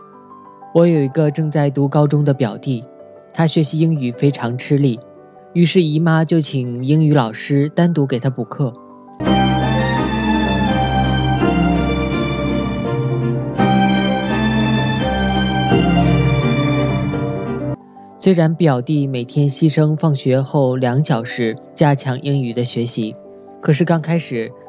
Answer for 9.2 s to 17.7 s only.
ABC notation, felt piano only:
X:1
M:3/4
L:1/8
Q:1/4=84
K:Cdor
V:1 name="Felt piano"
(3C,, E c (3G E G,, (3c G E | (3C,, D B (3F D B,, (3B F D | (3C,, E c (3G E G,, (3c G E | (3C,, D B (3G D G,, (3B G D |]